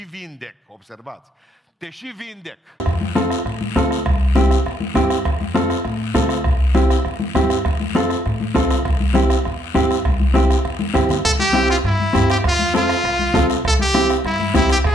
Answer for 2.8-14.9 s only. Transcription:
2.86 F2, bombo low, bombo rim, high conga, long guiro
3.01 high conga
3.15 C4 F4 A4, bombo rim, high conga, short guiro
3.30 bombo rim, short guiro
3.45 A2, bombo rim, high conga, long guiro
3.61 high conga
3.76 D2 C4 F4 A4, bombo low, bombo rim, high conga, short guiro
3.91 bombo rim, short guiro
4.06 C2, bombo low, bombo rim, high conga, long guiro
4.35 C4 E4 G4, bombo rim, high conga, short guiro
4.51 bombo rim, short guiro
4.66 E2, bombo rim, high conga, long guiro
4.80 high conga
4.95 G2 C4 E4 G4, bombo low, bombo rim, high conga, short guiro
5.10 bombo rim, short guiro
5.25 F2, bombo low, bombo rim, high conga, long guiro
5.41 high conga
5.54 C4 F4 A4, bombo rim, high conga, short guiro
5.70 bombo rim, short guiro
5.85 A2, bombo rim, high conga, long guiro
6.14 D2 C4 F4 A4, bombo low, bombo rim, high conga, short guiro
6.29 bombo rim, short guiro
6.44 C2, bombo low, bombo rim, high conga, long guiro
6.75 C4 E4 G4, bombo rim, high conga, short guiro
6.90 bombo rim, short guiro
7.05 E2, bombo rim, high conga, long guiro
7.20 high conga
7.34 G2 C4 E4 G4, bombo low, bombo rim, high conga, short guiro
7.50 bombo rim, short guiro
7.65 F2, bombo low, bombo rim, high conga, long guiro
7.80 high conga
7.95 C4 F4 A4, bombo rim, high conga, short guiro
8.10 bombo rim, short guiro
8.26 A2, bombo rim, high conga, long guiro
8.40 high conga
8.55 C2 C4 F4 A4, bombo low, bombo rim, high conga, short guiro
8.71 bombo rim, short guiro
8.85 C2, bombo low, bombo rim, high conga, long guiro
9.00 high conga
9.14 C4 E4 G4, bombo rim, high conga, short guiro
9.30 bombo rim, short guiro
9.45 E2, bombo rim, high conga, long guiro
9.74 G2 C4 E4 G4, bombo low, bombo rim, high conga, short guiro
9.91 bombo rim, short guiro
10.05 C2, bombo low, bombo rim, high conga, long guiro
10.20 high conga
10.34 C4 E4 G4, bombo rim, high conga, short guiro
10.50 bombo rim, short guiro
10.65 E2, bombo rim, high conga, long guiro
10.79 high conga
10.94 G2 C4 E4 G4, bombo low, bombo rim, low conga, short guiro
11.09 bombo rim, low conga, short guiro
11.25 C2 A4, bombo low, bombo rim, long guiro
11.39 G4, high conga
11.53 C4 E4 G4, bombo rim, high conga, short guiro
11.70 F4, bombo rim, short guiro
11.84 G2 E4, bombo rim, high conga, long guiro
11.99 high conga
12.13 G2 C4 E4 G4, bombo low, bombo rim, high conga, short guiro
12.30 G4, bombo rim, short guiro
12.44 F2 F4, bombo low, bombo rim, high conga, long guiro
12.59 high conga
12.74 C4 F4 A4, bombo rim, high conga, short guiro
12.89 bombo rim, short guiro
13.04 C2, bombo rim, high conga, long guiro
13.19 high conga
13.34 C2 C4 F4 A4, bombo low, bombo rim, high conga, low conga, short guiro
13.50 bombo rim, short guiro
13.64 C2 A4, bombo low, bombo rim, high conga, long guiro
13.79 G4, high conga
13.94 C4 E4 G4, bombo rim, high conga, short guiro
14.10 bombo rim, short guiro
14.25 G2 E4, bombo rim, high conga, long guiro
14.40 high conga
14.54 C2 C4 E4 G4, bombo low, bombo rim, high conga, short guiro
14.70 G4, bombo rim, short guiro
14.84 F2 A4, bombo low, bombo rim, high conga, long guiro

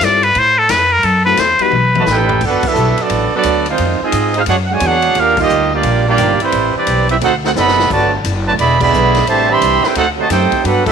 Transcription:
Already playing: G3 C4 E4 F4 A4
0.01 G2 D5, kick, snare, hi-hat pedal, ride
0.23 B4, ride
0.35 A2 C5, kick, ride
0.58 A4
0.69 F2 B4, kick, snare, hi-hat pedal, ride
0.93 A#4
1.03 F#2 A4, kick, ride
1.25 A3 C4 E4 F#4 A4 B4
1.37 E2 C5, kick, snare, hi-hat pedal, ride
1.59 G3 B3 D#4 F#4 B4, muted upright bass stroke, ride
1.71 B1, high tom
1.95 D#3 A3 A5, high tom
1.99 F#3 F#4 B4 D#5
2.06 A1 A3 D#4 G4 B4 G5, snare, hi-hat pedal
2.10 A4
2.29 floor tom
2.41 G1 D4 F#4, kick, crash
2.45 B3 A4 B4 F#5
2.63 F#3 B3 D4 E4 E5, kick, crash
2.67 A4 B4
2.74 B1 G3 B3 F#4 A4, hi-hat pedal
2.98 F#3 B3 D4 F#4 A4 D5, muted upright bass stroke, ride
3.10 A1, kick, ride
3.33 F#3 B3 D4 F#4 A4 D5, muted upright bass stroke
3.43 D2, kick, hi-hat pedal, ride
3.66 D#3 G#3 C4 D#4 F4 C5, ride
3.70 G#3
3.78 F2, kick, ride
4.01 G#3 C4 D#4 F4 G#4 D#5, muted upright bass stroke
4.12 G#2, kick, hi-hat pedal, ride
4.34 G#3 C4 D#4 F4 G#4 C5 F5, ride
4.46 F#2 G#3 D4 F#4 G#4 C#5 F#5, kick, ride
4.66 G#2 D3 G#3 F#5
4.73 F#4 C#5 D5 G#5
4.80 E2 F#3 G#3 A#3 D4 F#4 G#4, kick, hi-hat pedal, ride
4.87 D4 G#4 C#5 F#5
5.02 ride
5.15 D#2 A#3 D4 F4 G4 A#4 F5, kick, ride
5.19 D4
5.37 G3 A#3 D#4 F4 G4 D#5, kick, crash
5.49 D2, hi-hat pedal
5.71 G3 A#3 D4 F4 G4 D5
5.83 A#1, kick, ride
6.06 G3 A#3 D4 F4 G4 D5
6.17 G1 F3 D4 D#4 G4, kick, hi-hat pedal, ride
6.40 E3 G3 C4 E4 B4 C5, muted upright bass stroke, ride
6.52 A1, kick, ride
6.74 E3 G3 C4 D4 G4 B4 D5, muted upright bass stroke
6.87 B1, kick, hi-hat pedal, ride
7.09 G3 C4 E4 G4 B4 E5, ride
7.21 D2 A3 C4 D#4 F#4 A4 C5 F#5, kick, ride
7.44 A3 C4 D#4 F#4 A4 C5 F#5, snare
7.55 F#1 C3 F#3 B3 D4 D#4 A4 C5 D#5 F#5 B5, snare, hi-hat pedal
7.68 snare
7.80 snare
7.90 G1 D3 F#3 G3 A3 B3 F#4 A4 B4 D5 A5, kick, crash
8.24 F#1, kick, hi-hat pedal, ride
8.47 D3 F#3 A3 F#4 B4 D5 A5
8.58 E1 D3 G#3 B3 G#4 D5 E5 B5, kick, ride
8.80 D3 G#3 B3 G#4 D5 E5 B5, kick, crash
8.93 B1 G#3 D4 E4 B4, hi-hat pedal
9.15 snare, ride
9.27 A1 C3 E3 G3 A3 C4 D4 G4 C5 E5 A5, kick, ride
9.50 E3 G3 C4 G4 E5 B5 C6
9.61 C2, kick, hi-hat pedal, ride
9.83 C4 E4 G4 B4 C5 G5, muted upright bass stroke, snare
9.95 D2 A3 C4 D#4 F#4 A4 C5 F#5, kick, ride
10.17 C3 F#3 A3 F#4 C5 D#5 A5
10.28 F#2 A3 C4 D#4 G4 A4 C5 G5, kick, snare, hi-hat pedal, ride
10.52 muted upright bass stroke, kick, ride
10.63 G2 F#3 B3 D4 F#4 A4 B4 F#5, kick, ride
10.86 F#3 B3 D4 E4 A4 B4 E5, kick, crash

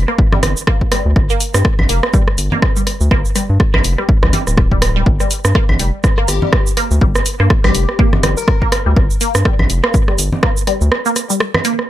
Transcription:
0.08 A#3, cross-stick
0.18 kick
0.32 G3, cross-stick, low conga
0.43 G1, cross-stick, open hi-hat, low conga
0.57 cabasa
0.67 A#3, kick, cross-stick
0.81 kick
0.92 G3, cross-stick, open hi-hat
1.06 D2
1.16 G1, kick, cross-stick
1.30 A#3, cabasa
1.40 open hi-hat, cabasa
1.54 G2 G3, cross-stick, cabasa
1.65 kick, cross-stick
1.79 A#1, cross-stick, low conga, claves
1.89 F1 A#3, open hi-hat, cabasa
2.03 cross-stick
2.14 G3, kick, cabasa
2.28 cross-stick
2.38 G1, open hi-hat, cabasa
2.52 A#3, low conga
2.62 kick, cross-stick
2.76 G3, cabasa
2.87 cross-stick, open hi-hat
3.01 D2, cabasa
3.11 G1 A#3, kick, cross-stick
3.25 cabasa
3.35 G3, cross-stick, open hi-hat, cabasa
3.50 G2
3.60 kick, cross-stick
3.74 A#1 A#3, cross-stick, low conga, claves
3.84 F1, open hi-hat, cabasa
3.98 G3, cross-stick
4.09 kick
4.23 C2, cross-stick, low conga
4.33 G3, open hi-hat, low conga
4.47 D1, cross-stick, cabasa
4.57 kick, cross-stick
4.71 G3, kick
4.82 cross-stick, open hi-hat
4.96 G3
5.06 G1, kick
5.20 G3, cross-stick, cabasa
5.31 open hi-hat, cabasa
5.45 G2, cross-stick, cabasa
5.55 A#3, kick, cross-stick
5.69 A#1, cross-stick, low conga, claves
5.79 F1 G3, open hi-hat, cabasa
6.04 kick, cross-stick, cabasa
6.18 A#3, cross-stick
6.28 G1 G4, cross-stick, open hi-hat, cabasa
6.42 G3, low conga
6.53 kick, cross-stick
6.67 cabasa
6.77 A#3, cross-stick, open hi-hat
6.91 D2, cabasa
7.01 G1 G3, kick
7.15 cross-stick, cabasa
7.26 open hi-hat, cabasa
7.40 G2 A#3, cross-stick
7.50 kick, cross-stick
7.64 A#1 G3 G4, cross-stick, low conga, claves
7.75 F1, open hi-hat, cabasa
7.89 cross-stick
7.99 A#3, kick
8.13 cross-stick, low conga
8.23 G1 G3, cross-stick, open hi-hat, low conga
8.37 A#4, cabasa
8.48 kick, cross-stick
8.62 A#3, kick
8.72 cross-stick, open hi-hat
8.86 D2 G3
8.96 G1, kick, cross-stick
9.10 cabasa
9.21 A#3, open hi-hat, cabasa
9.35 G2, cross-stick, cabasa
9.45 G3, kick, cross-stick
9.59 A#1, cross-stick, low conga, claves
9.70 F1, open hi-hat, cabasa
9.84 A#3, cross-stick
9.94 kick, cabasa
10.08 G3, cross-stick
10.19 G1, open hi-hat, cabasa
10.32 low conga
10.43 A#3, kick, cross-stick
10.57 cabasa
10.67 G3, cross-stick, open hi-hat
10.81 D2, cabasa
10.92 cross-stick
11.06 A#3, cabasa
11.16 cross-stick, open hi-hat, cabasa
11.30 G3, cabasa
11.40 cross-stick
11.54 cross-stick, low conga, claves
11.65 A#3, open hi-hat, cabasa
11.79 cross-stick

